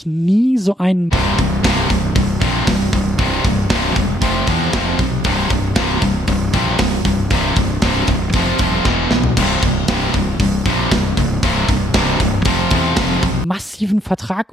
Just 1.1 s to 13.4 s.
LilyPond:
<<
  \new Staff \with { instrumentName = "Distorted electric guitar" } { \clef bass \time 4/4 \key c \major \tempo 4 = 117 <c, g, c>8 <c, g,>8 <c, g, c>8 <c, g,>8 <c, g,>8 <c, g, c>8 <c, g,>8 <c, g,>8 | <c, g, c>8 <c, g,>8 <c, g, c>8 <c, g,>8 <f, c f>8 <f, c f>8 <f, c f>8 <f, c>8 | <c, g, c>8 <c, g,>8 <c, g, c>8 <c, g,>8 <c, g,>8 <c, g, c>8 <c, g,>8 <c, g,>8 | <c, g, c>8 <c, g,>8 <c, g, c>8 <c, g,>8 <f, c f>8 <f, c f>8 <e, b, e>8 <e, b,>8 |
<c, g, c>8 <c, g,>8 <c, g, c>8 <c, g,>8 <c, g,>8 <c, g, c>8 <c, g,>8 <c, g,>8 | <c, g, c>8 <c, g,>8 <c, g, c>8 <c, g,>8 <f, c f>8 <f, c f>8 <f, c f>8 <f, c>8 | }
  \new Staff \with { instrumentName = "Distorted electric guitar" } { \clef bass \time 4/4 \key c \major <c, g, c>8 <c, g,>8 <c, g, c>8 <c, g,>8 <c, g,>8 <c, g, c>8 <c, g,>8 <c, g,>8 | <c, g, c>8 <c, g,>8 <c, g, c>8 <c, g,>8 <f, c f>8 <f, c f>8 <f, c f>8 <f, c>8 | <c, g, c>8 <c, g,>8 <c, g, c>8 <c, g,>8 <c, g,>8 <c, g, c>8 <c, g,>8 <c, g,>8 | <c, g, c>8 <c, g,>8 <c, g, c>8 <c, g,>8 <f, c f>8 <f, c f>8 <e, b, e>8 <e, b,>8 |
<c, g, c>8 <c, g,>8 <c, g, c>8 <c, g,>8 <c, g,>8 <c, g, c>8 <c, g,>8 <c, g,>8 | <c, g, c>8 <c, g,>8 <c, g, c>8 <c, g,>8 <f, c f>8 <f, c f>8 <f, c f>8 <f, c>8 | }
  \new Staff \with { instrumentName = "Fingered electric bass" } { \clef bass \time 4/4 \key c \major c,,8 c,,8 c,,8 c,,8 c,,8 bes,,8 c,,8 c,,8 | c,,8 c,,8 c,,8 e,,8 f,,8 e,8 f,,8 b,,8 | c,,8 c,,8 c,,8 c,,8 c,,8 bes,,8 c,,8 c,,8 | c,,8 c,,8 c,,8 c,,8 f,,8 ees,,8 e,,8 b,,8 |
c,,8 c,,8 c,,8 c,,8 c,,8 bes,,8 c,,8 c,,8 | c,,8 c,,8 c,,8 c,,8 f,,8 e,8 f,,8 b,,8 | }
  \new DrumStaff \with { instrumentName = "Drums" } \drummode { \time 4/4 <hho bd>8 <hho bd>8 <hho bd sn>8 <hho bd>8 <hho bd>8 <hho bd>8 <hho bd sn>8 <hho bd>8 | <hho bd>8 <hho bd>8 <hho bd sn>8 <hho bd>8 <hho bd>8 <hho bd>8 <hho bd sn>8 <hho bd>8 | <hho bd>8 <hho bd>8 <hho bd sn>8 <hho bd>8 <hho bd>8 <hho bd>8 <hho bd sn>8 <hho bd>8 | <hho bd>8 <hho bd>8 <hho bd sn>8 <hho bd>8 <hho bd>8 <hho bd>8 <bd sn>8 sn16 tomfh16 |
<cymc hho bd>8 <hho bd>8 <hho bd sn>8 <hho bd>8 <hho bd>8 <hho bd>8 <hho bd sn>8 <hho bd>8 | <hho bd>8 <hho bd>8 <hho bd sn>8 <hho bd>8 <hho bd>8 <hho bd>8 <hho bd sn>8 <hho bd>8 | }
>>